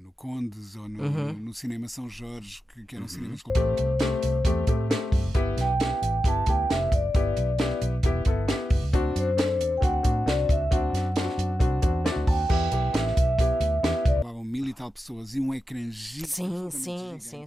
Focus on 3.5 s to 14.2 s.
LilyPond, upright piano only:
\new Staff \with { instrumentName = "Upright piano" } { \time 4/4 \key g \major \tempo 4 = 134 << { r1 | r1 | r1 | r1 |
r2. d''8 a''8 | r1 | } \\ { <a c' g'>8. r16 <a c' g'>8. r16 <a c' g'>8 <a c' g'>8 <a c' g'>8. r16 | <b e' g'>8. r16 <b e' g'>8. r16 <b e' g'>8 <b e' g'>8 <b e' g'>8. r16 | <b e' g'>8. r16 <b e' g'>8. r16 <b e' g'>8 <b e' a'>8 <b e' g'>8. r16 | <c' d' fis'>8. r16 <c' d' a'>8. r16 <c' d' fis'>8 <c' d' fis'>8 <c' d' fis'>8. r16 |
<c' d' fis'>8. r16 <c' d' f' fis'>8. r16 <c' d' fis'>8 <c' d' fis'>8 <c' d' e' fis'>8. r16 | <b e' g'>8 <b e' g'>8 <b e' g'>8. r16 <b e' g'>8. r16 <b e' g'>8. r16 | } >> }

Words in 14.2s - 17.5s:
levavam mil e tal pessoas e um ecrã gigante. Sim, sim, sim,